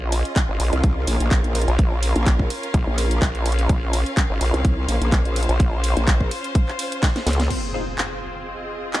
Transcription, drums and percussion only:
0.12 open hi-hat, ride
0.25 closed hi-hat
0.36 kick, clap, closed hi-hat
0.60 open hi-hat, ride
0.73 closed hi-hat
0.84 kick, closed hi-hat
1.07 open hi-hat, ride
1.20 closed hi-hat
1.31 kick, clap, closed hi-hat
1.44 closed hi-hat
1.55 open hi-hat, ride
1.62 closed hi-hat
1.68 closed hi-hat
1.79 kick, closed hi-hat
2.03 open hi-hat, ride
2.16 closed hi-hat
2.26 kick, clap, closed hi-hat
2.39 kick
2.50 open hi-hat, ride
2.63 closed hi-hat
2.74 kick, closed hi-hat
2.98 open hi-hat, ride
3.11 closed hi-hat
3.22 kick, clap, closed hi-hat
3.35 closed hi-hat
3.46 open hi-hat, ride
3.52 closed hi-hat
3.59 closed hi-hat
3.69 kick, closed hi-hat
3.93 open hi-hat, ride
4.06 closed hi-hat
4.17 kick, clap, closed hi-hat
4.41 open hi-hat, ride
4.54 closed hi-hat
4.65 kick, closed hi-hat
4.89 open hi-hat, ride
5.02 closed hi-hat
5.12 kick, clap, closed hi-hat
5.25 closed hi-hat
5.36 open hi-hat, ride
5.43 closed hi-hat
5.49 closed hi-hat
5.60 kick, closed hi-hat
5.84 open hi-hat, ride
5.97 closed hi-hat
6.07 kick, clap, closed hi-hat
6.21 kick
6.31 open hi-hat, ride
6.44 closed hi-hat
6.55 kick, closed hi-hat
6.68 clap
6.79 open hi-hat, ride
6.92 closed hi-hat
7.03 kick, snare, clap, closed hi-hat
7.16 snare, closed hi-hat
7.27 snare, open hi-hat, ride
7.33 closed hi-hat
7.40 snare, closed hi-hat
7.50 crash
7.98 clap
8.93 clap

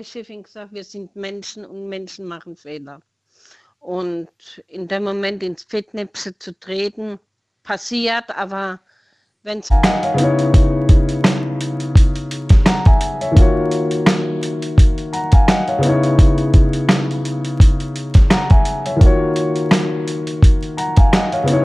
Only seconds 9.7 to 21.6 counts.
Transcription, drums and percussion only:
9.83 cross-stick, snare, closed hi-hat
10.03 closed hi-hat
10.18 closed hi-hat
10.39 closed hi-hat
10.54 kick, closed hi-hat
10.89 kick, closed hi-hat
11.09 closed hi-hat
11.24 cross-stick, snare, closed hi-hat
11.61 closed hi-hat
11.80 closed hi-hat
11.95 kick, closed hi-hat
12.16 closed hi-hat
12.31 closed hi-hat
12.49 kick, snare, closed hi-hat
12.66 cross-stick, snare, closed hi-hat
12.85 kick, closed hi-hat
13.01 closed hi-hat
13.21 closed hi-hat
13.36 kick, closed hi-hat
13.71 closed hi-hat
13.91 closed hi-hat
14.06 cross-stick, snare, closed hi-hat
14.43 closed hi-hat
14.62 closed hi-hat
14.78 kick, closed hi-hat
14.98 closed hi-hat
15.13 closed hi-hat
15.32 kick, closed hi-hat
15.48 cross-stick, snare, closed hi-hat
15.68 closed hi-hat
15.83 closed hi-hat
16.03 closed hi-hat
16.19 kick, closed hi-hat
16.38 closed hi-hat
16.54 kick, closed hi-hat
16.73 closed hi-hat
16.89 cross-stick, snare, closed hi-hat
17.11 closed hi-hat
17.25 closed hi-hat
17.45 closed hi-hat
17.60 kick, closed hi-hat
17.80 closed hi-hat
17.96 closed hi-hat
18.14 kick, snare, closed hi-hat
18.30 cross-stick, snare, closed hi-hat
18.50 kick, closed hi-hat
18.65 closed hi-hat
18.86 closed hi-hat
19.01 kick, closed hi-hat
19.36 closed hi-hat
19.56 closed hi-hat
19.71 cross-stick, snare, closed hi-hat
20.08 closed hi-hat
20.27 closed hi-hat
20.43 kick, closed hi-hat
20.63 closed hi-hat
20.78 closed hi-hat
20.97 kick, closed hi-hat
21.13 cross-stick, snare, closed hi-hat
21.32 closed hi-hat
21.48 closed hi-hat

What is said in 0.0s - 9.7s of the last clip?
Chefin gesagt, wir sind Menschen und Menschen machen Fehler. Und in dem Moment ins Fettnäpfchen zu treten, passiert, aber wenn es